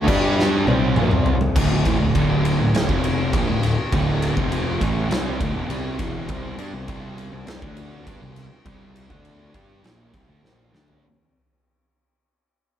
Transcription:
0.07 picked electric bass G2, distorted electric guitar G3 D4 G4, kick, crash
0.39 snare
0.66 picked electric bass C2, distorted electric guitar C3 G3 C4, high tom
0.96 picked electric bass A#1, distorted electric guitar A#2 F3, mid tom
1.11 picked electric bass C2, distorted electric guitar C3 G3, mid tom
1.26 floor tom
1.41 floor tom
1.55 picked electric bass D1, distorted electric guitar D2 A2 D3, kick, ride, crash
1.85 picked electric bass A1, distorted electric guitar A2 E3, kick, ride
1.99 picked electric bass D1, distorted electric guitar D2 A2
2.14 picked electric bass D1, distorted electric guitar D2 A2 D3, kick, ride
2.45 ride
2.59 picked electric bass D1, distorted electric guitar D2 A2
2.74 picked electric bass D1, distorted electric guitar D2 A2, snare, ride
2.89 picked electric bass F1, distorted electric guitar F2 C3 F3, kick
3.04 ride
3.33 picked electric bass A#1, distorted electric guitar A#2 F3, kick, ride
3.47 picked electric bass D1, distorted electric guitar D2 A2
3.63 snare, ride
3.92 picked electric bass D1, distorted electric guitar D2 A2 D3, kick, ride
4.22 ride
4.36 picked electric bass F1, distorted electric guitar F2 C3 F3, kick
4.52 ride
4.80 picked electric bass A1, distorted electric guitar A2 E3 A3, kick, ride
5.10 picked electric bass C2, distorted electric guitar C3 G3 C4, snare, ride
5.40 picked electric bass D1, distorted electric guitar D2 A2, kick, ride
5.54 picked electric bass E1, distorted electric guitar E2 B2
5.68 picked electric bass C2, distorted electric guitar C3 G3 C4, ride
5.98 picked electric bass E1, distorted electric guitar E2 B2 E3, kick, snare, ride
6.28 picked electric bass C2, distorted electric guitar C3 G3 C4, kick, ride
6.57 picked electric bass G2, distorted electric guitar G3 D4, ride
6.73 picked electric bass C2, distorted electric guitar C3 G3
6.88 picked electric bass C2, distorted electric guitar C3 G3 C4, kick, ride
7.18 ride
7.32 picked electric bass C2, distorted electric guitar C3 G3
7.47 picked electric bass C2, distorted electric guitar C3 G3, snare, ride
7.61 picked electric bass D2, distorted electric guitar D3 A3 D4, kick
7.77 ride
8.06 picked electric bass G2, distorted electric guitar G3 D4, kick, ride
8.21 picked electric bass C2, distorted electric guitar C3 G3
8.36 snare, ride
8.65 picked electric bass C2, distorted electric guitar C3 G3 C4, kick, ride
8.96 ride
9.09 picked electric bass D2, distorted electric guitar D3 A3 D4, kick
9.25 ride
9.54 picked electric bass G2, distorted electric guitar G3 D4 G4, kick, ride
9.82 picked electric bass A#1, distorted electric guitar A#2 F3 A#3, snare, ride
10.12 picked electric bass C2, distorted electric guitar C3 G3, kick, ride
10.27 picked electric bass D2, distorted electric guitar D3 A3
10.42 picked electric bass A#1, distorted electric guitar A#2 F3 A#3, snare
10.72 picked electric bass D2, distorted electric guitar D3 A3 D4, snare
10.88 floor tom

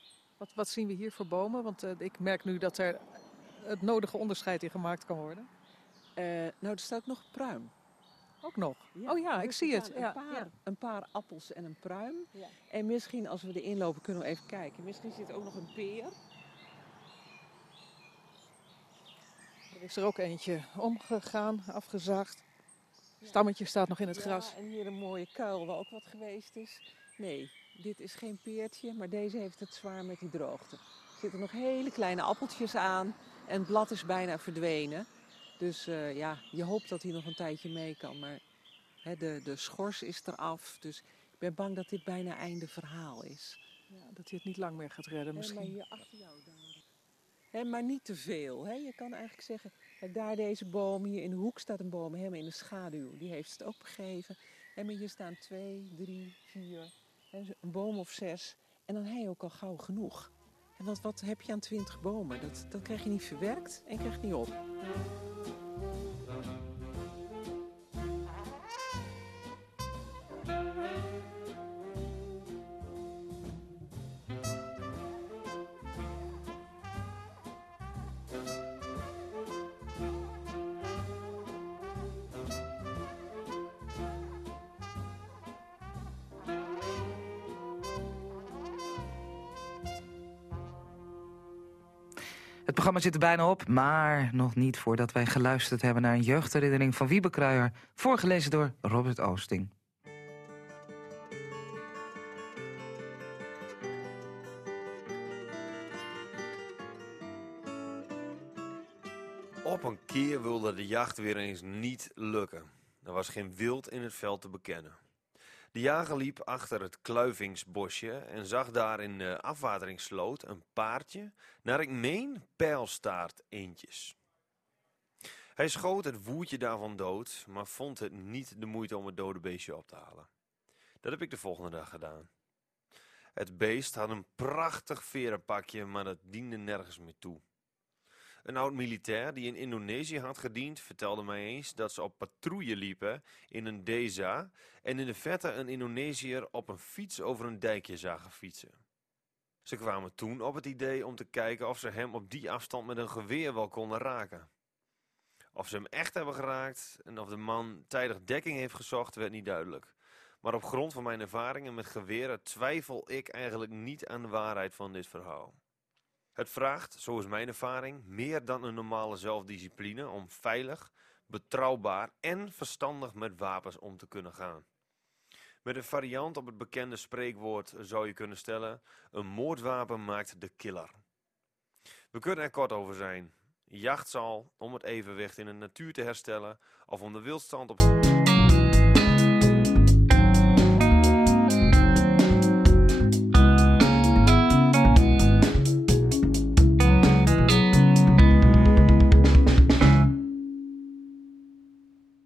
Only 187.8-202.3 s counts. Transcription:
Already playing: bass clarinet E3, clean electric guitar G#3
187.80 marimba G#4, closed hi-hat
188.03 upright bass C#3, marimba C#4, snare, closed hi-hat
188.25 bass clarinet F#3, clean electric guitar A#3, closed hi-hat
188.37 upright bass B1
188.49 bass clarinet E3, clean electric guitar G#3, marimba E4, kick, closed hi-hat
188.73 upright bass G#1, closed hi-hat
188.95 bass clarinet G#3, clean electric guitar B3, marimba G#4, snare, closed hi-hat
189.07 upright bass C#3
189.18 marimba E4, closed hi-hat
189.41 upright bass B1, marimba G#4, closed hi-hat
189.65 marimba C#4, closed hi-hat
189.75 upright bass G#1
189.87 closed hi-hat
190.10 upright bass G#1, bass clarinet F#3, clean electric guitar C4, marimba D#4, kick, closed hi-hat
190.34 closed hi-hat
190.57 upright bass G#1, marimba F#4, snare, closed hi-hat
190.79 bass clarinet A#3, marimba D#4, clean electric guitar D#4, closed hi-hat
190.91 upright bass D#2
191.03 marimba F#4, closed hi-hat
191.26 upright bass G#2, marimba C4, closed hi-hat
191.48 bass clarinet G#3, clean electric guitar C4, closed hi-hat
191.61 upright bass F#1
191.72 bass clarinet F#3, clean electric guitar C4, marimba D#4, kick, closed hi-hat
191.96 upright bass D#2, closed hi-hat
192.19 marimba F#4, snare, closed hi-hat
192.30 upright bass G#2
192.42 marimba D#4, closed hi-hat
192.65 upright bass F#1, marimba F#4, kick, closed hi-hat
192.88 marimba C4, snare, closed hi-hat
193.00 upright bass G#2
193.12 closed hi-hat
193.34 upright bass C#2, bass clarinet G#3, clean electric guitar B3, marimba E4, kick, closed hi-hat
193.58 closed hi-hat
193.80 upright bass C#2, bass clarinet A#3, clean electric guitar C#4, marimba G#4, snare, closed hi-hat
194.04 marimba E4, closed hi-hat
194.16 upright bass G#1
194.26 bass clarinet B3, clean electric guitar E4, marimba G#4, closed hi-hat
194.50 upright bass C#3, marimba C#4, closed hi-hat
194.73 bass clarinet A#3, clean electric guitar C#4, closed hi-hat
194.85 upright bass B1
194.96 bass clarinet G#3, clean electric guitar B3, marimba E4, kick, closed hi-hat
195.19 upright bass G#1, closed hi-hat
195.42 marimba G#4, snare, closed hi-hat
195.54 upright bass C#3
195.65 marimba E4, closed hi-hat
195.88 upright bass B1, marimba G#4, closed hi-hat
196.11 marimba C#4, closed hi-hat
196.23 upright bass G#1
196.34 closed hi-hat
196.57 upright bass C#2, marimba E4, kick, closed hi-hat
196.80 bass clarinet F#3, clean electric guitar B3, closed hi-hat
197.03 upright bass C#2, marimba G#4, snare, closed hi-hat
197.27 bass clarinet E3, clean electric guitar G#3, marimba E4, closed hi-hat
197.38 upright bass B1
197.48 bass clarinet F#3, clean electric guitar B3, marimba G#4, closed hi-hat
197.73 upright bass C#3, marimba C#4, closed hi-hat
197.96 closed hi-hat
198.07 upright bass C#2
198.18 bass clarinet G#3, clean electric guitar B3, marimba E4, kick
198.31 kick
198.42 upright bass B1, kick
198.54 kick
198.65 marimba G#4, kick
198.77 upright bass C#3, kick
198.88 marimba E4, kick
199.00 kick
199.12 upright bass C#2, marimba G#4, kick
199.24 snare
199.34 marimba C#4, kick
199.47 upright bass B1, snare
199.58 kick
199.70 snare
199.81 upright bass C#2, clean electric guitar E3, marimba C#4, bass clarinet C#4, snare

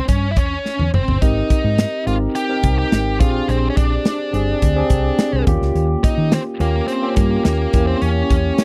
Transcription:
0.08 fingered electric bass G2, lead electric guitar C#4, kick, closed hi-hat
0.31 lead electric guitar E4
0.36 fingered electric bass E2, lead electric guitar C#4, kick, closed hi-hat
0.66 snare
0.79 fingered electric bass E2, high tom
0.94 fingered electric bass F1, lead electric guitar C4, mid tom
1.08 fingered electric bass G1, floor tom
1.22 fingered electric bass G#1, tine electric piano C4 D#4 G4 A#4, lead electric guitar D#4, kick, closed hi-hat
1.50 kick, closed hi-hat
1.64 fingered electric bass G#2
1.78 snare, closed hi-hat
2.07 fingered electric bass G#1, tine electric piano C4 D#4 G4 A#4, lead electric guitar F4, closed hi-hat
2.35 lead electric guitar G4, closed hi-hat
2.49 tine electric piano C4 D#4 G4 A#4
2.63 fingered electric bass C2, kick, closed hi-hat
2.78 lead electric guitar G4
2.92 fingered electric bass G#1, snare, closed hi-hat
3.20 fingered electric bass A#1, tine electric piano C4 D4 G4 G#4, lead electric guitar F4, kick, closed hi-hat
3.48 fingered electric bass A#1, lead electric guitar C4, closed hi-hat
3.70 lead electric guitar C#4
3.77 fingered electric bass A#1, lead electric guitar D4, kick, closed hi-hat
4.05 snare, closed hi-hat
4.33 fingered electric bass G1, tine electric piano C4 D4 G4 G#4, closed hi-hat
4.62 fingered electric bass D2, kick, closed hi-hat
4.76 tine electric piano C4 D4 G4 G#4
4.90 fingered electric bass C2, kick, closed hi-hat
5.19 snare, closed hi-hat
5.33 fingered electric bass C2
5.46 fingered electric bass D#2, tine electric piano A#3 C#4 F4 G4, kick, closed hi-hat
5.61 fingered electric bass C#2, snare
5.75 fingered electric bass D#2, closed hi-hat
6.04 lead electric guitar D#4, kick, closed hi-hat
6.18 fingered electric bass D#3
6.32 lead electric guitar C4, snare, closed hi-hat
6.60 fingered electric bass D#2, tine electric piano A#3 C#4 F4 G4, lead electric guitar A#3, closed hi-hat
6.88 lead electric guitar C4, closed hi-hat
7.02 tine electric piano A#3 C#4 F4 G4
7.16 fingered electric bass G2, lead electric guitar A#3, kick, closed hi-hat
7.44 fingered electric bass D#2, lead electric guitar A#3, snare, closed hi-hat
7.73 fingered electric bass E2, tine electric piano A#3 C#4 E4 G4, kick, closed hi-hat
7.87 lead electric guitar C4
8.01 fingered electric bass E2, lead electric guitar C#4, closed hi-hat
8.30 fingered electric bass E2, kick, closed hi-hat
8.58 snare, closed hi-hat

